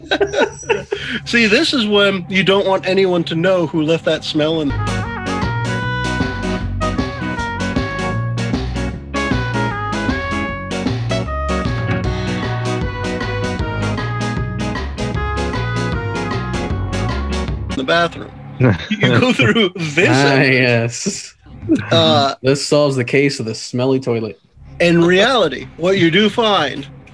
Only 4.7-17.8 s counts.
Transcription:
Already playing: G#1
4.78 G#4
4.86 F#3 A#3 C#4 F#4 A#4 C#5, closed hi-hat
4.91 F#4
5.04 F#1 A#4
5.17 F#4
5.26 F#3 A#3 C#4 F#4 G#4 A#4 C#5, closed hi-hat
5.42 A#1 A#4, muted clean electric guitar stroke, kick, cross-stick
5.64 F#3 A#3 C#4 F#4 A#4 B4 C#5, closed hi-hat
5.82 B1
6.04 F#3 B3 D#4 F#4 B4 D#5, closed hi-hat
6.20 F#1 B4 D#5, kick, snare
6.42 F#3 B3 D#4 F#4 B4 D#5, closed hi-hat
6.61 F#1
6.80 F#3 B3 D#4 F#4 B4 D#5, closed hi-hat
6.96 E1 C#5, kick, snare
7.19 F#3 B3 D#4 F#4 B4 D#5, open hi-hat
7.37 F#1 A#4, hi-hat pedal
7.58 F#3 A#3 C#4 F#4 A#4 B4 C#5, closed hi-hat
7.75 G#1 A#4 C#5, kick, snare
7.98 F#3 A#3 C#4 F#4 A#4 C#5, closed hi-hat
8.15 A#1
8.37 F#3 A#3 C#4 F#4 A#4 C#5, closed hi-hat
8.53 B1, muted clean electric guitar stroke, kick, snare
8.75 F#3 A#3 C#4 F#4 A#4 C#5, closed hi-hat
8.93 C#2
9.14 G#3 C#4 E4 G#4 C#5, closed hi-hat
9.31 A#1 G#4 B4 C#5, kick, snare
9.53 G#3 C#4 E4 G#4 A#4 C#5, closed hi-hat
9.71 G#1 G#4
9.92 G#3 C#4 E4 G#4 B4 C#5, closed hi-hat
10.08 E1 C#5, kick, snare
10.31 G#3 C#4 E4 G#4 C#5, closed hi-hat
10.49 F#1
10.70 F#3 A#3 C#4 F#4 A#4 C#5, closed hi-hat
10.86 A#1 A#4 C#5, kick, snare
11.09 F#3 A#3 C#4 F#4 A#4 C#5 E5, closed hi-hat
11.26 C#2 D#5
11.48 F#3 A#3 C#4 F#4 A#4 C#5, closed hi-hat
11.65 A#1 C#5, muted clean electric guitar stroke, kick, snare
11.78 mid tom
11.87 F#3 A#3 C#4 F#4 A#4 C#5, floor tom
12.04 B1 D#4 F#4, kick, crash
12.26 F#3 B3 D#4 F#4 B4 D#5, closed hi-hat
12.42 A#1 D#4 F#4 B4 D#5, muted clean electric guitar stroke, cross-stick
12.65 F#3 B3 D#4 F#4 B4 D#5, closed hi-hat
12.81 F#1 F#4 B4, kick
13.03 F#3 B3 D#4 F#4 B4 D#5, closed hi-hat
13.20 G#1 F#4 B4, cross-stick
13.42 F#1 F#3 B3 D#4 F#4 B4 D#5, closed hi-hat
13.59 G#1 D#4 A#4, kick
13.81 G#3 B3 D#4 F#4 G#4 A#4 B4 D#5, closed hi-hat
13.98 A#1 D#4 G#4 B4 D#5, cross-stick
14.20 G#3 B3 D#4 G#4 B4 D#5, closed hi-hat
14.37 B1, kick
14.59 G#3 B3 D#4 G#4 B4 D#5, closed hi-hat
14.75 C#2, muted clean electric guitar stroke, cross-stick
14.97 B1 G#3 B3 D#4 G#4 B4 D#5, closed hi-hat
15.14 C#2 F4 G#4, kick
15.36 F3 B3 C#4 F4 G#4 B4 C#5, closed hi-hat
15.53 A#1 G#4 B4 C#5, muted clean electric guitar stroke, cross-stick
15.75 F3 B3 C#4 F4 G#4 B4 C#5, closed hi-hat
15.92 G#1 F4 A#4, kick
16.14 F3 B3 C#4 F4 G#4 B4 C#5, closed hi-hat
16.23 F4 G#4
16.31 B1, muted clean electric guitar stroke, cross-stick
16.53 F1 F3 B3 C#4 F4 F#4 G#4 B4 C#5, closed hi-hat
16.70 F#1, kick
16.92 F#3 A#3 C#4 F#4 G#4 A#4 C#5, closed hi-hat
17.02 F#4
17.09 C#2 F4 A#4 C#5, cross-stick
17.21 F#4
17.30 F#3 A#3 C#4 F#4 A#4 C#5, closed hi-hat
17.48 C#2, kick
17.69 F#3 A#3 C#4 F#4 A#4 C#5, closed hi-hat

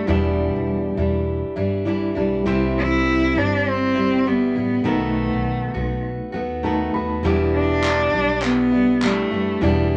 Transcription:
Already playing: A3
0.06 E1 E2 B2 E3 G3 D4 E4
0.10 G3 D5
0.56 E1
0.97 E1 E3 G3 D4 E4
1.56 G1 E3 G3 D4 E4
1.85 E3 G3 D4 E4 D5
2.15 B1 E3 G3 D4 E4
2.44 C2 C3 E3 G3 C4 E4 C6
2.79 E4
3.34 G1 G3 C4 D4 E4
3.68 C4
3.94 G3 C4 E4
4.25 E3 G3 B3 E4
4.55 A1 G3 E4
4.82 B1 B2 D#3 A3 B3 D#4 F#4 B4
4.87 A3
5.33 B1
5.74 B1 A3 B3 F#4
6.32 D#2 A3 B3 F#4 F#5
6.63 D#3 A3 B3 D#4 F#4 B4 A5
6.94 D#2 A3 B3 F#4 B5
7.23 E1 E2 B2 E3 G3 D4 E4 D5
7.54 D4
7.84 clap
8.13 B1 E3 G3 D4 E4
8.42 B3, clap
8.71 E3 G3 D4 E4
9.02 E3 G3 A3 D4 E4, clap
9.31 F#1 E3 G3 D4 E4
9.59 E1 E2 B2 E3 G3 D4 E4
9.64 D5

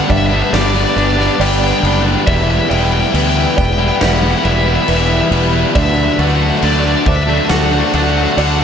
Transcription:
Already playing: G2 D3 G3 G4 B4 D5 B5
0.04 F#5
0.08 G1 D4 D5 E5, muted overdriven electric guitar stroke, muted distorted electric guitar stroke, kick, crash
0.18 E5
0.27 D4 E5
0.31 G3 B3
0.35 E5
0.42 E5
0.52 G1 G4 B4 D5 A5, snare, crash
0.61 D5
0.68 D5
0.73 G3 B3 D4 D5
0.83 D5
0.90 D5
0.95 G1 D3 G3 B3 D4 D5, crash
1.06 D5
1.12 D5
1.17 G3 B3 D4 D5, snare
1.28 D5
1.35 G2 D5
1.39 G1 D3 G3 B3 D4 D5 G5, crash
1.48 G5
1.56 G5
1.61 G3 B3 D4 G5
1.72 G5
1.79 F#1 D3 G5
1.84 G3 B3 D4 G5, crash
1.94 G5
2.04 G3 B3 D4
2.26 E1 E2 E3 G3 B3 E4 D5 E5 B5, kick, crash
2.35 E5
2.43 E5
2.51 E5
2.60 E5
2.69 E1 B2 E3 G3 B3 E4 E5 G5, crash
2.77 G5
2.85 G5
2.92 G5
3.00 G5
3.08 G5
3.13 D2 E3 G3 B3 E4 G5, crash
3.23 G5
3.30 G5
3.35 G3 B3 E4 G5
3.45 G5
3.56 E1 B3 D5 G5, muted distorted electric guitar stroke, muted overdriven electric guitar stroke, kick, crash
3.65 G5
3.73 G5
3.78 G3 B3 E4 G5
3.88 G5
3.96 G5
4.01 E1 G4 B4 F#5 A5, snare, crash
4.08 F#5
4.16 F#5
4.22 G3 B3 E4 F#5
4.31 F#5
4.39 F#5
4.43 E1 E3 G3 B3 E4 E5, crash
4.52 E5
4.59 E5
4.65 G3 B3 E4 E5
4.76 E5
4.83 E5
4.87 E1 E3 G3 B3 E4 B4 E5, crash
4.97 E5
5.05 E4 E5
5.10 G3 B3 E5
5.21 E5
5.31 E1 E3 G3 B3 E4, crash
5.53 G3 B3 E4
5.74 D2 D3 F#3 A3 D4 F#4 A4 D5 E5, kick, crash
5.83 E5
5.90 E5
5.97 E5
6.05 E5
6.13 E5
6.18 D2 D3 F#3 A3 D4 F#4 B4 F#5, crash
6.27 F#5
6.36 F#5
6.43 F#5
6.50 F#5
6.57 F#5
6.62 D2 D3 F#3 A3 D4 F#4 D5, crash
6.72 D5
6.80 D5
6.84 F#3 A3 D4 F#4 D5
6.96 D5
7.06 D2 D4 C5 E5, muted distorted electric guitar stroke, muted overdriven electric guitar stroke, kick, crash
7.16 E5
7.23 E5
7.28 F#3 A3 D4 F#4 E5
7.38 E5
7.45 E5
7.49 D2 F#4 A4 E5 F#5, snare, crash
7.58 F#5
7.66 F#5
7.71 F#3 A3 D4 F#5
7.80 F#5
7.87 F#5
7.93 D2 D3 A3 D4 F#4 F#5, crash
8.03 F#5
8.10 F#5
8.14 F#3 A3 D4 F#4 F#5
8.24 F#5
8.32 F#5
8.37 D2 D3 F#3 A3 D4 F#4 D5 F#5, crash
8.47 F#5
8.55 F#4 F#5
8.59 F#3 A3 D4

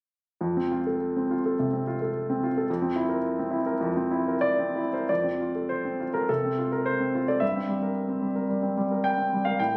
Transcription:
0.41 F2
0.57 C4
0.71 F4
0.87 A4
1.16 C4
1.30 F4
1.46 A4
1.59 C3
1.73 C4
1.87 F4
2.02 A4
2.30 C4
2.43 F4
2.58 A4
2.70 F2
2.82 C4
2.96 E4
3.09 A#4
3.39 C4
3.51 E4
3.66 A#4
3.81 F2
3.97 C4
4.11 E4
4.28 A#4
4.41 D5
4.59 C4
4.76 E4
4.93 A#4 C5
5.09 F2 D5
5.24 C4
5.40 F4
5.55 A4
5.69 C5
5.85 C4
6.00 F4
6.14 A4 A#4
6.29 C3 A4
6.45 C4
6.59 F4
6.72 A4 A#4
6.86 C5
7.00 C4
7.15 F4
7.28 A4 D5
7.40 G2 E5
7.56 C4
7.69 G3
7.82 A#4
8.09 C4
8.21 G3
8.36 A#4
8.49 G3
8.63 C4
8.77 G3
8.91 A#4
9.04 G5
9.18 C4
9.33 G3
9.45 A#4 F5
9.60 A2 G5

